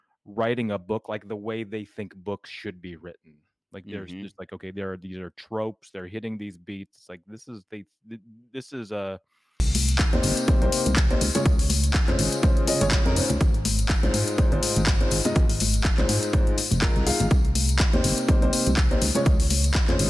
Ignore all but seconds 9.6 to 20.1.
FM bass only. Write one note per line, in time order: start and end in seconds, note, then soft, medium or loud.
9.60 10.06 C2 loud
10.13 10.20 D#2 medium
10.24 10.33 G1 loud
10.62 10.69 C2 loud
10.86 11.16 C2 medium
11.21 11.30 C#2 medium
11.46 12.01 C#2 loud
12.08 12.15 F2 medium
12.19 12.28 G#1 loud
12.81 12.97 G#1 medium
13.06 13.21 F2 loud
13.30 13.37 C#2 loud
13.41 13.96 G#1 loud
14.03 14.10 C2 medium
14.14 14.23 G#2 loud
14.52 14.59 G#1 loud
14.76 15.06 G#1 medium
15.11 15.21 G#1 medium
15.36 15.91 G#1 loud
15.98 16.05 C2 medium
16.09 16.18 G#2 loud
16.71 16.87 F1 medium
16.96 17.11 C2 loud
17.20 17.27 G#1 loud
17.31 17.86 C2 loud
17.93 18.01 D#2 medium
18.04 18.13 G1 loud
18.42 18.49 C2 loud
18.66 18.96 C2 medium
19.02 19.11 C#2 medium
19.26 19.81 C#2 loud
19.89 19.96 F2 medium
19.99 20.08 G#1 loud